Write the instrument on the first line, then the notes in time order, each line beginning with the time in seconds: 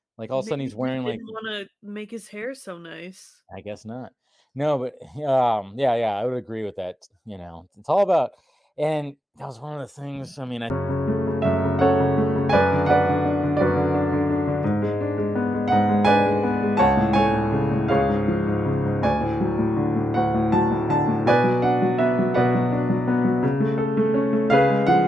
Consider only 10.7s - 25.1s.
grand piano
Already playing: F#2 C#3
10.71 C#4
10.89 C#3
11.08 A3
11.27 C#3
11.42 F#2 E5
11.64 C#3
11.79 C#4 A4 C#5 F#5
12.00 C#3
12.18 A3
12.36 C#3
12.49 B4 D5 G#5
12.54 F#2
12.72 D3
12.86 D4 B4 D5 F#5
13.09 D3
13.25 D4
13.43 D3
13.57 F#4 B4 D5
13.61 F#2
13.76 D3
13.94 D4
14.12 D3
14.30 D4
14.47 D3
14.64 G#2
14.82 G#3
15.01 D4
15.18 G#3
15.35 B3
15.54 G#3
15.68 F#5
15.72 G#2
15.89 G#3
16.05 D4 B4 D5 G#5
16.26 G#3
16.43 B3
16.63 G#3
16.77 C#2 C#5 F#5 A5
16.97 A2
17.13 A3 C#5 G#5
17.34 A2
17.52 C#3
17.71 A2
17.88 C#2 G#4 C#5 F5
18.09 G#2
18.28 F3
18.47 G#2
18.65 C#3
18.84 G#2
19.03 D2 D5 G#5
19.21 A2
19.41 F#3
19.58 A2
19.77 D3
19.96 A2
20.14 D2 F#5
20.34 A2
20.52 F#3 A5
20.71 A2
20.89 D3 A5
21.08 A2
21.26 B2 B4 D5 G#5
21.44 F#3
21.62 D4 F#5
21.82 F#3
21.98 B3 E5
22.19 F#3
22.34 B2 B4 D5 F#5
22.55 F#3
22.72 D4
22.90 F#3
23.08 B3
23.25 F#3
23.43 C#3
23.60 A3
23.78 A4
23.97 A3
24.14 C#4
24.33 A3
24.50 C#3 G#4 B4 F5
24.69 G#3
24.87 F3 F#5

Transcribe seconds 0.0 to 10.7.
Like all of a sudden he's he wearing like didn't want to make his hair so nice. I guess not. No, but um, yeah, yeah, I would agree with that. You know, it's all about, and that was one of the things. I mean, I